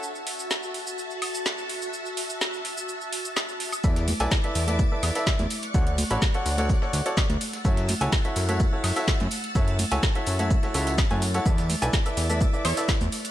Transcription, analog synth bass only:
X:1
M:4/4
L:1/16
Q:1/4=126
K:F#m
V:1 name="Analog synth bass" clef=bass
z16 | z16 | E,,2 z B,,, z2 E,,2 z2 E,, z2 E,, z2 | D,,2 z A,,, z2 D,,2 z2 D,, z2 D,, z2 |
F,,2 z C,, z2 F,,2 z2 F,, z2 F,, z2 | F,,2 z C,, z2 F,,2 z2 C,,2 z F,,2 z | E,,2 z B,,, z2 E,,2 z2 E,, z2 E,, z2 |]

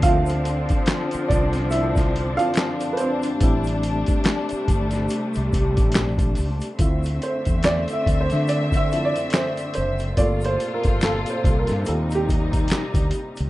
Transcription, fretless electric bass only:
X:1
M:4/4
L:1/16
Q:"Swing 16ths" 1/4=71
K:Dm
V:1 name="Fretless electric bass" clef=bass
D,,3 z3 C,,4- C,, z4 z | A,,,3 z3 G,,,2 z C,, C,, A,,, B,,,2 ^C,, z | D,,2 z E,,2 z D,, D,4 z3 ^F,,,2 | G,,,2 z G,,,2 z C,, G,, _E,,4 z D,, z ^C,, |]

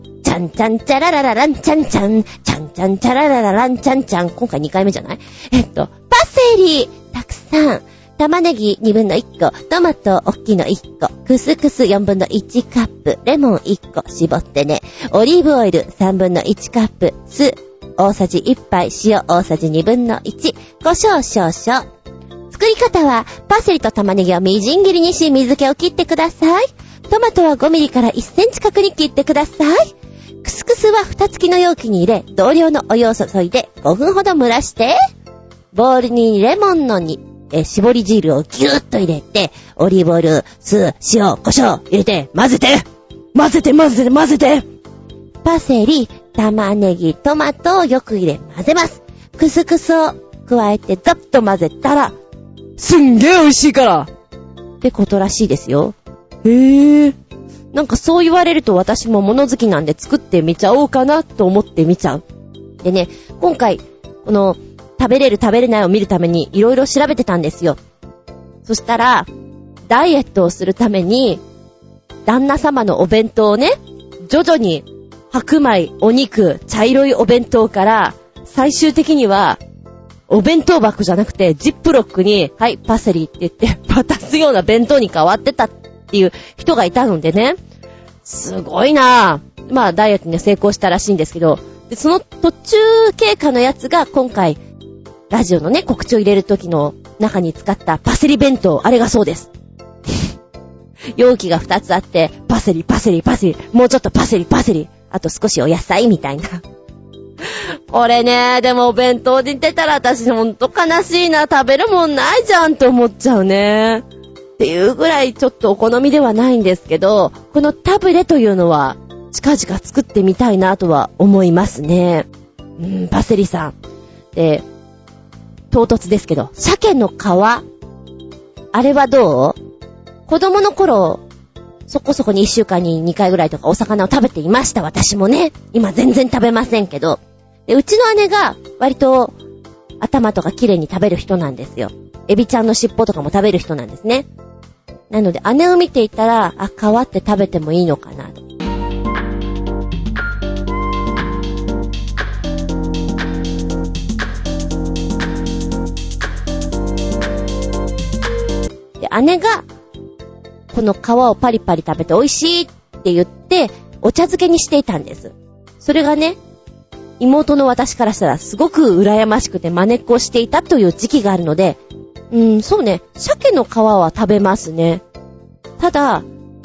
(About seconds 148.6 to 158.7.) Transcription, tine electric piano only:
X:1
M:4/4
L:1/16
Q:"Swing 16ths" 1/4=119
K:Gm
V:1 name="Tine electric piano"
[G,DFB]3 [G,DFB]4- [G,DFB] [G,DFB] z4 z [G,DFd] z | [G,DFB]3 [G,DFB]4- [G,DFB] [G,DFB] z4 z [F,CEd] z | [F,CEB]3 [F,CEB]4- [F,CEB] [F,CEB] z4 z [F,CEd] z | [F,CEB]3 [F,CEB]4- [F,CEB] [F,CEB] z4 z [F,CEd] z |
[G,DFB]3 [G,DFB]4- [G,DFB] [G,DFB] z4 z [G,DFd] z |]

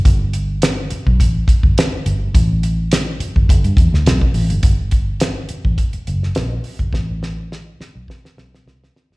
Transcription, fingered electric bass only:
X:1
M:4/4
L:1/16
Q:"Swing 16ths" 1/4=105
K:G
V:1 name="Fingered electric bass" clef=bass
G,,,6 z B,,, A,,,2 z G,,, z2 G,,,2 | A,,,6 z G,,, G,,, G,, E,, D,, B,,, z A,,, G,,, | G,,,6 z A,,, z2 F,,,2 _B,,,2 z G,,, | A,,,6 z B,,, z2 B,,,2 C,,2 z G,,, |]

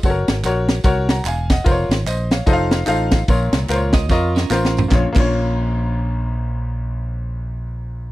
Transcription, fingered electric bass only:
X:1
M:4/4
L:1/8
Q:"Swing" 1/4=148
K:Bbm
V:1 name="Fingered electric bass" clef=bass
G,,, A,,, B,,,2 C,,2 =E,,,2 | F,,, A,,, B,,,2 F,,,2 =A,,,2 | B,,, C,, D,,2 F,,2 =A,,,2 | B,,, B,,,6- B,,,- |
B,,,8 |]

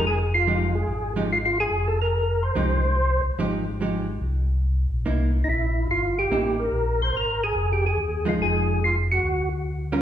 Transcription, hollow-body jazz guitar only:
X:1
M:4/4
L:1/8
Q:"Swing" 1/4=144
K:Fm
V:1 name="Hollow-body jazz guitar"
z2 [F,A,EG] z2 [F,A,EG] z2 | z4 [F,A,EG] z3 | [F,A,EG] z [F,A,EG] z4 z | [B,^D=E] z4 z [B,DE] z |
z6 z [F,A,E]- | [F,A,E]2 z4 z [G,^CF^A] |]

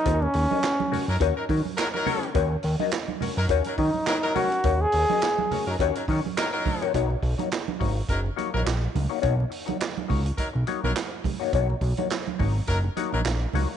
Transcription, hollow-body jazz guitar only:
X:1
M:4/4
L:1/16
Q:"Swing 16ths" 1/4=104
K:Cblyd
V:1 name="Hollow-body jazz guitar"
[DGBd] z2 [DGBe] z2 [DGBd] z [DGBd] z [DGBd] z3 [DGBd] z | [DGBd] z2 [DGBe] z2 [DGBd] z [DGBd] z [DGBd] z3 [DGBd] z | [DGBd] z2 [DGBe] z2 [DGBd] z [DGBd] z [DGBd] z4 [DGBd] | [^A,^D^F^c] z2 [A,DFc] z2 [A,DFc] z3 [A,DFc] z4 [A,DFc] |
[^A,^D^F^c] z2 [A,DFc] z2 [A,DFc] z3 [A,DFc] z4 [A,DFc] | [^A,^D^F^c] z2 [A,DFc] z2 [A,DFc] z3 [A,DFc] z3 [A,DFc] z |]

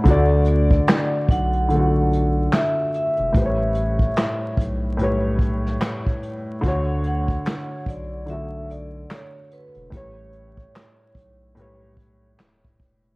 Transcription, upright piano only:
X:1
M:4/4
L:1/8
Q:"Swing 16ths" 1/4=73
K:D
V:1 name="Upright piano"
[D,A,Fd]3 z [D,A,=F^FA]3 z | [A,,G,B=c^c]3 z [A,,G,Bc]3 z | [D,A,Fc]3 z [D,A,FA]3 z | [A,,G,Bc]3 z [A,,G,Bc]3 z |]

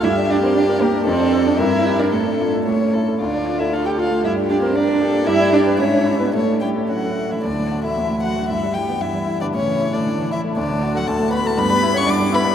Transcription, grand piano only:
X:1
M:2/4
L:1/16
Q:1/4=116
K:Dm
V:1 name="Grand piano"
G,, D G B D B G B, | F,, D A D G,, E G B | A,, D F A A,, ^C E A | D,, D F A D A F A, |
G,, D G B D B G B, | [K:D] G,, D G B ^G,, D E B | A,, C E A C A E A, | D,, A,, F A, D,, A,, F A, |
G,, G, E B, G,, G, E B, | A,, E, E A, A,, E, E A, | D,, A,, F A, D,, A,, F A, | G,, G, E B, G,, G, E B, |]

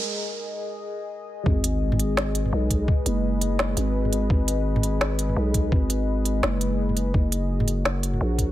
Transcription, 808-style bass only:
X:1
M:4/4
L:1/8
Q:"Swing 16ths" 1/4=169
K:G#m
V:1 name="808-style bass" clef=bass
z8 | G,,,6 B,,,2 | z F,,,4 G,,,3 | G,,,6 B,,,2 |
G,,,4 F,,,4 | F,,,6 A,,,2 |]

